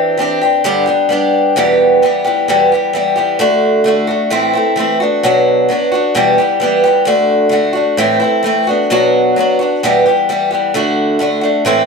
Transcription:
steel-string acoustic guitar
Already playing: E3 C4 D4 G4
0.17 E3 C4 D4 G4
0.41 C4 D4 G4
0.64 G2 D3 G3 B3 D4 G4
0.86 G3 B3 D4 G4
1.09 G3 B3 D4 G4
1.56 E2 B2 E3 G3 B3 G4
2.02 E3 G3 B3 G4
2.24 E3 G3 B3 G4
2.48 E2 B2 E3 G3 B3 G4
2.72 E3 G3 B3 G4
2.93 E3 G3 B3 G4
3.16 E3 G3 B3 G4
3.39 D3 A3 D4 F#4
3.84 D3 A3 D4 F#4
4.07 A3 D4 F#4
4.30 A2 E3 A3 C4 E4
4.53 A3 C4 E4
4.76 E3 A3 C4
4.80 E4
5.00 B3 D4 F#4
5.23 B2 F#3 B3 D4 F#4
5.69 F#3 B3 D4 F#4
5.92 B3 D4 F#4
6.15 E2 B2 E3 G3 B3 G4
6.38 E3 G3 B3 G4
6.60 E3 G3 B3 G4
6.84 E3 G3 B3 G4
7.05 D3 A3 D4 F#4
7.49 D3 A3 D4 F#4
7.73 D4 F#4
7.77 A3
7.97 A2 E3 A3 C4 E4
8.20 C4 E4
8.24 A3
8.43 E3 A3 C4 E4
8.67 B3 D4 F#4
8.90 B2 F#3 B3 D4 F#4
9.36 F#3 B3 D4
9.40 F#4
9.59 B3 D4 F#4
9.83 E2 B2 E3 G3 B3 G4
10.06 E3 G3 B3 G4
10.29 E3 G3 B3 G4
10.51 E3 G3 B3 G4
10.74 D3 A3 D4 F#4
11.19 D3 A3 D4 F#4
11.41 A3 D4 F#4
11.65 A2 E3 A3 C4 E4

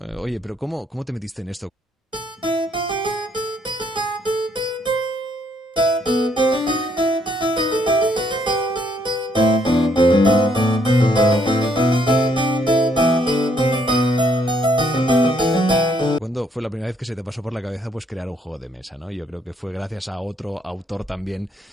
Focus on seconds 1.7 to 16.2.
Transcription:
harpsichord
2.13 A4
2.43 E4
2.74 F4
2.89 G4
3.05 G#4
3.35 A4
3.65 B4
3.80 A4
3.96 G#4
4.25 A4
4.56 B4
4.86 C5
5.76 E4 B4
6.06 B3 A4
6.36 C4 G4
6.52 D4
6.67 D#4 F#4
6.97 E4
7.26 F#4
7.41 E4
7.56 D#4 B4
7.72 A4
7.86 E4 G4
8.01 A4
8.16 F#4 B4
8.31 C5
8.46 G4 B4
8.76 A4
9.05 B4
9.35 A2 E4 C5
9.65 E2 D4
9.96 F2 C4
10.11 G2
10.25 G#2 B3 E5
10.55 A2 D5
10.85 B2 C5
11.01 A2
11.16 G#2 E4 B4
11.31 D4
11.46 A2 C4
11.61 D4
11.76 B2 E4
11.92 F4
12.07 C3 E4 A4
12.36 D4 G4
12.67 E4 A4
12.96 E3 B3 G4 E5
13.27 D3 B4
13.57 C3 C5
13.72 D5
13.88 B2 D#4 B4 D#5
14.18 E5
14.48 F#5
14.63 E5
14.78 D#3 F#4 D#5
14.94 C3
15.08 B2 G4 E5
15.23 D#3
15.39 E3 A4 F#5
15.54 F#3
15.69 E3 E4 B4 G5
15.99 D3

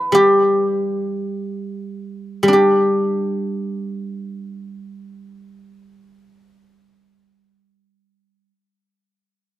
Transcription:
guzheng
Already playing: E3 B4 D5
0.12 G3 G4
2.43 G3
2.48 D4
2.53 G4

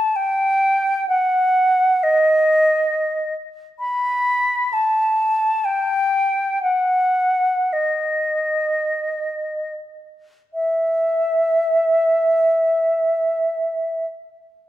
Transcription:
flute
Already playing: A5
0.16 G5
1.09 F#5
2.03 D#5
3.79 B5
4.73 A5
5.65 G5
6.63 F#5
7.73 D#5
10.54 E5

